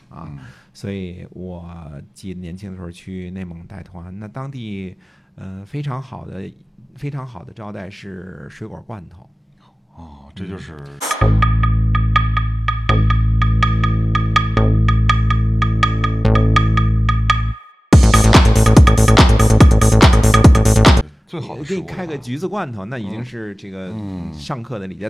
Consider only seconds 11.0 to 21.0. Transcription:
11.00 open hi-hat medium
11.11 closed hi-hat medium
11.11 high woodblock soft
11.21 12.87 A1 medium
11.21 high woodblock soft
11.42 high woodblock medium
11.63 high woodblock soft
11.95 high woodblock soft
12.16 high woodblock medium
12.37 high woodblock soft
12.68 high woodblock soft
12.89 14.55 A1 medium
12.89 high woodblock medium
13.10 high woodblock soft
13.42 high woodblock soft
13.63 high woodblock medium
13.84 high woodblock soft
14.15 high woodblock soft
14.36 high woodblock medium
14.57 16.23 A1 medium
14.57 high woodblock soft
14.88 high woodblock soft
15.09 high woodblock medium
15.30 high woodblock soft
15.62 high woodblock soft
15.83 high woodblock medium
16.04 high woodblock soft
16.25 17.51 A1 medium
16.35 high woodblock soft
16.56 high woodblock medium
16.77 high woodblock soft
17.09 high woodblock soft
17.30 high woodblock medium
17.93 kick loud
17.93 closed hi-hat medium
17.93 crash loud
17.93 high woodblock soft
18.03 18.11 A1 medium
18.03 closed hi-hat medium
18.14 18.21 A1 loud
18.14 open hi-hat loud
18.14 high woodblock medium
18.24 18.32 A1 medium
18.24 closed hi-hat medium
18.35 kick loud
18.35 clap loud
18.35 closed hi-hat medium
18.35 high woodblock soft
18.45 18.52 A1 medium
18.45 closed hi-hat medium
18.56 18.63 A1 loud
18.56 open hi-hat loud
18.66 18.73 A1 medium
18.66 closed hi-hat medium
18.66 high woodblock soft
18.77 kick loud
18.77 closed hi-hat medium
18.87 18.94 A1 medium
18.87 closed hi-hat medium
18.87 high woodblock medium
18.98 19.05 A1 loud
18.98 open hi-hat loud
19.08 19.15 A1 medium
19.08 closed hi-hat medium
19.08 high woodblock soft
19.19 kick loud
19.19 clap loud
19.19 closed hi-hat medium
19.29 19.36 A1 medium
19.29 closed hi-hat medium
19.39 19.47 A1 loud
19.39 open hi-hat medium
19.39 high woodblock soft
19.50 19.57 A1 medium
19.50 closed hi-hat medium
19.60 kick loud
19.60 closed hi-hat medium
19.60 high woodblock medium
19.71 19.78 A1 medium
19.71 closed hi-hat medium
19.81 19.89 A1 loud
19.81 open hi-hat loud
19.81 high woodblock soft
19.92 19.99 A1 medium
19.92 closed hi-hat medium
20.02 kick loud
20.02 clap loud
20.02 closed hi-hat medium
20.13 20.20 A1 medium
20.13 closed hi-hat medium
20.13 high woodblock soft
20.23 20.31 A1 loud
20.23 open hi-hat loud
20.34 20.41 A1 medium
20.34 closed hi-hat medium
20.34 high woodblock medium
20.44 kick loud
20.44 closed hi-hat medium
20.55 20.62 A1 medium
20.55 closed hi-hat medium
20.55 high woodblock soft
20.65 20.73 A1 loud
20.65 open hi-hat loud
20.76 20.83 A1 medium
20.76 closed hi-hat medium
20.86 kick loud
20.86 clap loud
20.86 closed hi-hat medium
20.86 high woodblock soft
20.97 21.01 A1 medium
20.97 closed hi-hat medium

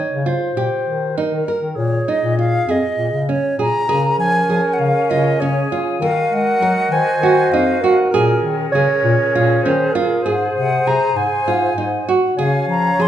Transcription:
0.00 0.21 D#4 medium
0.00 0.27 C#5 medium
0.10 0.34 C#3 medium
0.25 0.52 F4 medium
0.25 1.18 C5 medium
0.55 0.67 A#2 medium
0.55 1.08 G4 medium
0.85 1.21 D#3 medium
1.16 1.43 D#4 medium
1.16 1.77 A#4 medium
1.32 1.44 D#3 medium
1.48 1.73 A#4 medium
1.62 1.74 D#3 medium
1.75 2.01 A#2 medium
1.75 3.58 G#4 medium
1.75 2.11 C#5 medium
2.08 2.34 D#4 medium
2.08 2.38 D#5 medium
2.22 2.58 A#2 medium
2.39 2.64 F4 medium
2.39 2.72 F5 medium
2.67 2.80 F2 medium
2.67 3.20 G#4 medium
2.67 3.30 D#5 medium
2.97 3.10 A#2 medium
3.12 3.37 C#3 medium
3.29 3.55 C#4 medium
3.29 3.59 C#5 medium
3.57 3.70 A#2 medium
3.57 3.85 G#4 medium
3.57 4.17 A#5 medium
3.87 4.12 C#3 medium
3.87 6.00 C#4 medium
3.87 4.41 G#4 medium
3.87 5.41 A#4 medium
3.87 5.99 C#5 medium
3.87 8.09 G#5 medium
4.18 4.43 F3 medium
4.18 4.75 G#5 loud
4.48 4.61 F3 medium
4.48 5.01 G#4 medium
4.73 4.81 F#5 medium
4.79 4.92 C#3 medium
4.79 5.12 F5 medium
5.10 5.34 C#3 medium
5.10 5.37 F4 medium
5.10 5.42 D#5 medium
5.39 5.64 C#3 medium
5.39 5.67 C#4 medium
5.39 6.01 G#4 medium
5.39 5.86 C#5 medium
5.72 5.98 F4 medium
6.00 6.25 D#3 medium
6.00 8.12 F#4 medium
6.00 6.94 A#4 medium
6.00 6.53 A#4 medium
6.00 8.11 D#5 medium
6.00 6.35 F5 medium
6.30 6.55 G#3 medium
6.30 6.93 F#5 loud
6.60 6.73 F#3 medium
6.60 7.14 A#4 medium
6.90 7.03 D#3 loud
6.90 7.83 C5 medium
6.90 7.53 G#5 medium
7.20 7.45 D#3 medium
7.20 7.49 F#4 medium
7.51 7.76 F2 medium
7.51 7.79 D#4 medium
7.51 7.98 F5 medium
7.81 8.09 F#4 medium
7.81 8.10 A#4 medium
8.10 8.37 A#2 medium
8.10 10.23 C#4 medium
8.10 12.13 G#4 medium
8.10 8.65 G#4 medium
8.10 8.43 A#4 medium
8.10 10.23 A#4 medium
8.42 8.67 D#3 medium
8.72 8.85 C#3 medium
8.72 9.26 G#4 medium
8.72 9.65 C#5 loud
9.03 9.16 A#2 medium
9.35 9.59 A#2 medium
9.35 9.61 F4 medium
9.63 9.89 D#3 medium
9.63 9.91 C#4 medium
9.63 9.94 C5 loud
9.92 10.21 F4 medium
9.92 10.22 A#4 medium
10.22 10.49 G#2 medium
10.22 10.77 G#4 medium
10.22 12.02 C5 medium
10.22 12.14 C5 medium
10.22 12.09 G#5 medium
10.55 10.80 C3 medium
10.55 10.89 F#5 medium
10.86 10.98 C3 medium
10.86 11.38 G#4 medium
10.86 11.18 A#5 medium
11.16 11.28 G#2 medium
11.16 12.08 G#5 medium
11.46 11.70 G#2 medium
11.46 11.73 F4 medium
11.76 12.00 G#2 medium
11.76 12.03 D#4 medium
12.09 12.34 F#4 medium
12.37 12.61 C#3 medium
12.37 13.08 C#4 medium
12.37 12.89 G#4 medium
12.37 13.08 C#5 medium
12.37 13.08 F5 medium
12.37 12.66 G#5 medium
12.67 12.91 F3 medium
12.67 13.03 A#5 medium
12.98 13.08 F3 medium
12.98 13.08 G#4 medium
12.98 13.08 C6 medium

